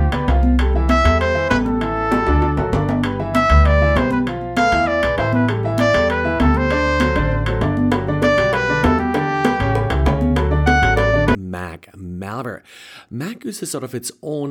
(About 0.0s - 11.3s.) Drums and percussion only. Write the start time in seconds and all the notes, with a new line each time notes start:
0.12 high conga, high timbale
0.27 high conga, high timbale, low timbale
0.43 high conga
0.59 high timbale
0.73 high conga
0.89 high conga, high timbale, low timbale
1.05 high conga, high timbale
1.21 high conga, high timbale
1.36 high conga
1.50 high conga, high timbale, low timbale
1.66 high conga
1.81 high conga, high timbale
1.97 high conga
2.12 high conga, high timbale
2.27 high timbale
2.42 high conga, high timbale
2.57 high conga, low timbale
2.73 high conga, low timbale
2.89 high conga, low timbale
3.04 high conga, high timbale
3.20 high conga
3.35 high conga, high timbale, low timbale
3.50 high conga, high timbale
3.65 high conga, high timbale
3.80 high conga
3.96 high conga, high timbale, low timbale
4.11 high conga
4.27 high timbale
4.41 high conga
4.57 high conga, high timbale, low timbale
4.72 high timbale
4.88 high conga
5.03 high conga, high timbale
5.18 high conga, high timbale, low timbale
5.33 high conga
5.48 high conga, high timbale
5.63 high conga
5.78 high conga, high timbale, low timbale
5.94 high conga, high timbale
6.09 high conga, high timbale
6.25 high conga
6.40 high conga, high timbale, low timbale
6.54 high conga
6.69 high conga, high timbale
6.85 high conga
7.00 high conga, high timbale, low timbale
7.16 high timbale
7.32 high conga
7.46 high conga, high timbale
7.61 high conga, high timbale, low timbale
7.77 high conga
7.92 high bongo, high timbale
8.07 high conga
8.22 high bongo, high conga, high timbale, low timbale
8.38 high conga, high timbale
8.53 high bongo, high conga, high timbale
8.68 high conga
8.83 high bongo, low bongo, high conga, high timbale, low timbale
8.99 high conga
9.14 high bongo, high timbale
9.29 high conga
9.45 high bongo, high conga, high timbale, low timbale
9.60 high bongo, high timbale
9.75 high bongo, high conga
9.90 high bongo, high conga, high timbale
10.06 high bongo, low bongo, high conga, high timbale, low timbale
10.21 high bongo, high conga
10.36 high bongo, high timbale
10.52 high conga
10.67 high bongo, high conga, high timbale, low timbale
10.83 high conga, high timbale
10.97 high bongo, high conga, high timbale
11.13 high conga
11.28 high bongo, low bongo, high conga, high timbale, low timbale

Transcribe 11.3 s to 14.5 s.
Mac malware. Mac uses sort of its own